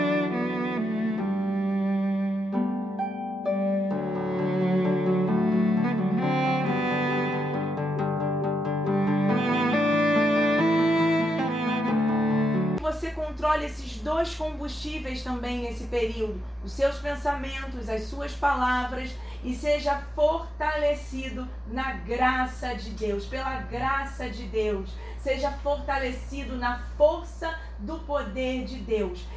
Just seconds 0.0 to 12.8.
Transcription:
Already playing: harp D2 E3 F#3 A3 C4 D4, cello D4
0.33 cello B3
0.77 cello A3
1.18 harp G2, cello G3
2.52 harp G3 A3 B3
2.99 harp G5
3.45 cello G3, harp D5
3.84 cello G3
3.90 harp D2, cello F#3
4.15 harp A2
4.38 harp D3
4.61 harp F#3
4.84 harp D3
5.06 harp F#3
5.28 harp A2, cello A3
5.52 harp F#3
5.77 harp D3
5.84 cello B3
5.92 cello A3
5.98 harp F#3, cello G3
6.11 cello A3
6.19 harp D3, cello C4
6.44 harp F#3
6.64 harp G2, cello B3
6.90 harp D3
7.10 harp G2
7.32 harp D3
7.54 harp G2
7.77 harp D3
7.99 harp G2
8.20 harp D3
8.44 harp G2
8.65 harp D3
8.86 harp G2, cello G3
9.07 harp D3
9.29 harp A2, cello B3
9.49 harp E3
9.71 harp A3, cello D4
9.92 harp E3
10.15 harp A3
10.36 harp A2
10.58 harp E3, cello E4
10.79 harp A3
11.00 harp E3
11.21 harp A3
11.39 cello C4
11.43 harp E3
11.48 cello B3
11.67 harp A2
11.84 cello B3
11.88 harp D2, cello A3
12.08 harp A2
12.30 harp D3
12.54 harp F#3

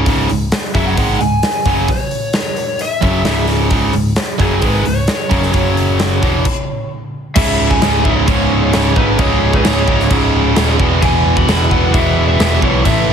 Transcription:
0.06 picked electric bass C#1, distorted electric guitar C#2 G#2 C#3, kick, open hi-hat
0.29 picked electric bass C#1, distorted electric guitar C#2 G#2, open hi-hat
0.52 snare, open hi-hat
0.75 picked electric bass F#1, distorted electric guitar F#2 C#3 F#3, lead electric guitar E5, kick, open hi-hat
0.86 lead electric guitar F#5
0.97 picked electric bass G#1, distorted electric guitar G#2 D#3 G#3, kick, open hi-hat
1.20 picked electric bass C#1, distorted electric guitar C#2 G#2, lead electric guitar G#5, open hi-hat
1.43 snare, open hi-hat
1.66 picked electric bass F#1, distorted electric guitar F#2 C#3 F#3, kick, snare, open hi-hat
1.88 lead electric guitar C#5, kick, open hi-hat
2.11 open hi-hat
2.33 lead electric guitar C#5, snare, open hi-hat
2.56 open hi-hat
2.79 lead electric guitar E5, open hi-hat
3.02 picked electric bass F#1, distorted electric guitar F#2 C#3 F#3, kick, open hi-hat
3.25 picked electric bass C#1, distorted electric guitar C#2 G#2 C#3, snare, open hi-hat
3.48 snare, open hi-hat
3.70 picked electric bass C#1, distorted electric guitar C#2 G#2 C#3, kick, open hi-hat
3.93 picked electric bass C#1, distorted electric guitar C#2 G#2, open hi-hat
4.16 snare, open hi-hat
4.39 picked electric bass F#1, distorted electric guitar F#2 C#3 F#3, lead electric guitar G#4, kick, open hi-hat
4.54 lead electric guitar G#4
4.62 picked electric bass G#1, distorted electric guitar G#2 D#3 G#3, lead electric guitar B4, kick, open hi-hat
4.85 picked electric bass C#1, distorted electric guitar C#2 G#2, lead electric guitar C#5, open hi-hat
5.07 snare, open hi-hat
5.31 picked electric bass F#1, distorted electric guitar F#2 C#3 F#3, kick, snare, open hi-hat
5.43 snare
5.54 picked electric bass F#1, distorted electric guitar F#2 C#3 F#3, kick, open hi-hat
5.77 open hi-hat
5.99 snare, open hi-hat
6.23 picked electric bass E1, distorted electric guitar E2 B2 E3, kick, open hi-hat
6.45 kick, crash
7.35 picked electric bass C#1, distorted electric guitar C#2 G#2 C#3, analog synth pad C#4 G#4 E5, lead electric guitar E5, kick, crash
7.59 picked electric bass C#1
7.70 lead electric guitar G#5, kick
7.82 picked electric bass C#1, distorted electric guitar C#2 G#2 C#3, snare, crash
8.04 picked electric bass C#1, distorted electric guitar C#2 G#2 C#3, lead electric guitar E5, kick
8.27 picked electric bass C#1, distorted electric guitar C#2 G#2 C#3, lead electric guitar C#5, kick, crash
8.52 picked electric bass C#1
8.61 lead electric guitar C#5
8.73 picked electric bass C#1, distorted electric guitar C#2 G#2 C#3, snare, crash
8.96 picked electric bass G#1, distorted electric guitar C#2 G#2 C#3, lead electric guitar B4, kick
9.19 picked electric bass C#1, distorted electric guitar C#2 G#2 C#3, lead electric guitar C#5, kick, crash
9.42 picked electric bass C#1
9.53 lead electric guitar B4, kick
9.65 picked electric bass C#1, distorted electric guitar C#2 G#2 C#3, lead electric guitar C#5, snare, crash
9.87 picked electric bass C#1, distorted electric guitar C#2 G#2 C#3, kick
10.00 snare
10.10 picked electric bass C#1, distorted electric guitar C#2 G#2 C#3, kick, crash
10.34 picked electric bass C#1
10.56 picked electric bass D#1, distorted electric guitar C#2 G#2 C#3, snare, crash
10.79 picked electric bass E1, distorted electric guitar E2 B2 E3, analog synth pad E4 B4 F#5, kick
11.02 picked electric bass E1, distorted electric guitar E2 B2 E3, lead electric guitar G#5, kick, crash
11.25 picked electric bass E1
11.37 lead electric guitar B5, kick
11.48 picked electric bass E1, distorted electric guitar E2 B2 E3, snare, crash
11.71 picked electric bass E1, distorted electric guitar E2 B2 E3, lead electric guitar F#5, kick
11.93 picked electric bass E1, distorted electric guitar E2 B2 E3, lead electric guitar E5, kick, crash
12.17 picked electric bass E1
12.28 lead electric guitar E5
12.39 picked electric bass E1, distorted electric guitar E2 B2 E3, snare, crash
12.62 picked electric bass B1, distorted electric guitar E2 B2 E3, lead electric guitar C#5, kick
12.85 picked electric bass A1, distorted electric guitar A2 E3 A3, analog synth pad A3 E4, lead electric guitar E5, kick, crash
13.08 picked electric bass A1

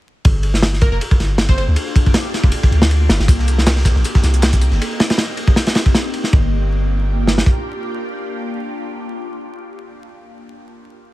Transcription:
0.25 808-style bass G1, ambient pad A#3 D4 F4 G4, kick, ride
0.43 ride
0.54 snare
0.62 snare, ride
0.73 snare
0.81 digital synth lead A#4, kick, ride
0.92 808-style bass F1, digital synth lead A#4
1.01 ride
1.11 kick
1.20 808-style bass G1, snare, ride
1.38 snare, ride
1.49 digital synth lead C5, kick
1.58 digital synth lead C5, ride
1.68 808-style bass D2
1.76 ride
1.96 kick, ride
2.06 kick
2.14 snare, ride
2.34 snare, ride
2.44 808-style bass F1, kick
2.52 ride
2.63 kick
2.71 808-style bass D2, ride
2.82 snare
2.91 ride
3.09 808-style bass G1, snare, ride
3.20 808-style bass G1, snare
3.28 808-style bass C2, ambient pad C4 D#4, kick, ride, tambourine
3.39 snare
3.48 ride, tambourine
3.58 snare
3.67 snare, ride, tambourine
3.76 snare
3.85 kick, snare, ride, tambourine
3.96 808-style bass A#1, snare
4.04 ride, tambourine
4.15 kick, snare
4.23 808-style bass C2, snare, ride, tambourine
4.34 closed hi-hat
4.42 snare, ride, tambourine
4.53 kick, closed hi-hat
4.61 ride, tambourine
4.72 808-style bass G1, snare
4.81 ride
5.00 snare, ride
5.10 snare, ride
5.18 snare, ride
5.37 ride
5.48 kick
5.56 snare, ride
5.67 snare, ride
5.75 snare, ride
5.86 kick
5.95 snare, ride
6.14 ride
6.24 snare
6.32 808-style bass G1, ambient pad A#3 D4 F4 G4, kick
7.27 snare
7.38 snare
7.46 kick

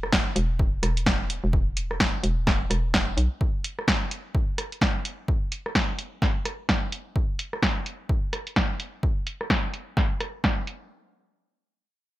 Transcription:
Already playing: fm bass E1
0.03 cross-stick
0.13 kick, snare
0.36 fm bass E1, closed hi-hat
0.59 kick
0.83 fm bass E1, cross-stick, closed hi-hat
0.97 closed hi-hat
1.06 kick, snare
1.30 closed hi-hat
1.44 fm bass E1
1.53 kick
1.77 closed hi-hat
1.91 cross-stick
2.00 kick, snare
2.23 fm bass E1, closed hi-hat
2.47 kick, snare
2.70 fm bass E1, cross-stick, closed hi-hat
2.94 kick, snare
3.17 fm bass B1, closed hi-hat
3.41 kick
3.64 closed hi-hat
3.79 cross-stick
3.88 kick, snare
4.11 closed hi-hat
4.35 kick
4.58 cross-stick, closed hi-hat
4.72 closed hi-hat
4.81 kick, snare
5.05 closed hi-hat
5.28 kick
5.52 closed hi-hat
5.66 cross-stick
5.75 kick, snare
5.99 closed hi-hat
6.22 kick, snare
6.45 cross-stick, closed hi-hat
6.69 kick, snare
6.92 closed hi-hat
7.16 kick
7.39 closed hi-hat
7.53 cross-stick
7.62 kick, snare
7.86 closed hi-hat
8.09 kick
8.33 cross-stick, closed hi-hat
8.47 closed hi-hat
8.56 kick, snare
8.80 closed hi-hat
9.03 kick
9.27 closed hi-hat
9.41 cross-stick
9.50 kick, snare
9.74 closed hi-hat
9.97 kick, snare
10.20 cross-stick, closed hi-hat
10.44 kick, snare
10.67 closed hi-hat

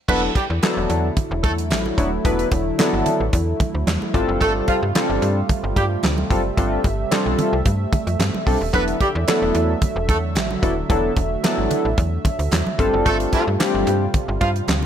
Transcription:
0.08 fm bass E1, analog synth pad D3 F#3 A3 E4, analog polysynth F#3 B3 D4 E4 A4, horn section B3 B4, kick, crash, muted conga
0.35 horn section G3 G4, kick, closed hi-hat, muted conga
0.50 fm bass E2
0.62 analog polysynth F#3 B3 D4 E4 A4, snare, clap, closed hi-hat, high conga
0.77 fm bass E1
0.90 fm bass E2, closed hi-hat
1.17 kick, closed hi-hat, muted conga, low conga
1.31 fm bass E1
1.44 fm bass E2, horn section A3 A4, kick, closed hi-hat, muted conga
1.58 closed hi-hat
1.71 fm bass A1, snare, clap, closed hi-hat, high conga
1.86 high conga
1.97 fm bass D#1, analog polysynth F#3 B3 D4 E4 F#4, kick, closed hi-hat
2.24 fm bass E1, analog polysynth F#3 B3 D4 E4 B4, kick, closed hi-hat, muted conga
2.39 closed hi-hat
2.52 fm bass E1, kick, closed hi-hat, muted conga
2.78 analog polysynth F#3 B3 D4 E4 A4, snare, clap, closed hi-hat, high conga
2.93 fm bass G1
3.06 closed hi-hat, low conga
3.20 fm bass A1
3.33 fm bass E2, kick, closed hi-hat, muted conga
3.60 kick, closed hi-hat, muted conga, low conga
3.75 fm bass D2
3.87 fm bass E2, snare, clap, closed hi-hat, high conga
4.02 high conga
4.14 fm bass G1, analog synth pad C3 G3 A3 F4, analog polysynth G3 C4 D4 F4 A4, kick, closed hi-hat
4.28 fm bass F#1
4.41 fm bass G1, horn section A3 A4, kick, closed hi-hat, muted conga
4.68 horn section F3 F4, kick, closed hi-hat, muted conga
4.83 fm bass G2
4.95 analog polysynth G3 C4 D4 F4 A4, snare, clap, closed hi-hat, high conga
5.10 fm bass G1
5.22 fm bass G2, closed hi-hat
5.49 kick, closed hi-hat, muted conga, low conga
5.64 fm bass G1
5.76 fm bass G2, horn section G3 G4, kick, closed hi-hat, muted conga
6.03 fm bass D2, snare, clap, closed hi-hat, high conga
6.18 high conga
6.30 fm bass F#1, analog polysynth G3 C4 D4 F4 A4, analog synth pad E5, kick, closed hi-hat
6.57 fm bass G1, analog polysynth G3 C4 D4 F4 A4, kick, closed hi-hat, muted conga
6.84 fm bass G1, kick, closed hi-hat, muted conga
7.11 analog polysynth G3 C4 D4 F4 A4, snare, clap, closed hi-hat, high conga
7.26 fm bass B1
7.39 closed hi-hat, low conga
7.53 fm bass C2
7.65 fm bass G2, kick, closed hi-hat, muted conga
7.93 kick, closed hi-hat, muted conga, low conga
8.07 fm bass F2, closed hi-hat
8.19 fm bass G2, snare, clap, closed hi-hat, high conga
8.34 high conga
8.46 fm bass B1, analog polysynth G3 C4 D4 F4 A4, kick, open hi-hat
8.61 fm bass D#1
8.73 fm bass E1, analog synth pad D3 F#3, analog polysynth F#3 B3 D4 E4 A4, horn section B3 B4, kick, closed hi-hat, muted conga
8.88 closed hi-hat
9.01 horn section G3 G4, kick, closed hi-hat, muted conga
9.15 fm bass E2
9.27 analog polysynth F#3 B3 D4 E4 A4, snare, clap, closed hi-hat, high conga
9.42 fm bass E1
9.55 fm bass E2, closed hi-hat
9.82 kick, closed hi-hat, muted conga, low conga
9.96 fm bass E1
10.09 fm bass E2, horn section A3 A4, kick, closed hi-hat, muted conga
10.35 fm bass A1, snare, clap, closed hi-hat, high conga
10.51 high conga
10.62 fm bass D#1, analog polysynth F#3 B3 D4 E4 A4, kick, closed hi-hat
10.89 fm bass E1, analog polysynth F#3 B3 D4 E4 A4, kick, closed hi-hat, muted conga
11.16 fm bass E1, kick, closed hi-hat, muted conga
11.43 analog polysynth F#3 B3 D4 E4 A4, snare, clap, closed hi-hat, high conga
11.58 fm bass G1
11.71 closed hi-hat, low conga
11.85 fm bass A1
11.98 fm bass E2, kick, closed hi-hat, muted conga
12.25 kick, closed hi-hat, muted conga, low conga
12.39 fm bass D2, closed hi-hat
12.52 fm bass E2, snare, clap, closed hi-hat, high conga
12.67 high conga
12.78 fm bass G1, analog synth pad C3 G3 A3 F4, analog polysynth G3 C4 D4 F4 A4, kick, closed hi-hat
12.93 fm bass F#1
13.06 fm bass G1, horn section A3 A4, kick, closed hi-hat, muted conga
13.20 closed hi-hat
13.33 horn section E3 E4, kick, closed hi-hat, muted conga
13.47 fm bass G2
13.59 analog polysynth G3 C4 D4 F4 G4, snare, clap, closed hi-hat, high conga
13.74 fm bass G1
13.87 fm bass G2, closed hi-hat
14.14 kick, closed hi-hat, muted conga, low conga
14.28 fm bass G1
14.41 fm bass G2, horn section F3 F4, kick, closed hi-hat, muted conga
14.56 closed hi-hat
14.68 fm bass D2, snare, clap, closed hi-hat, high conga

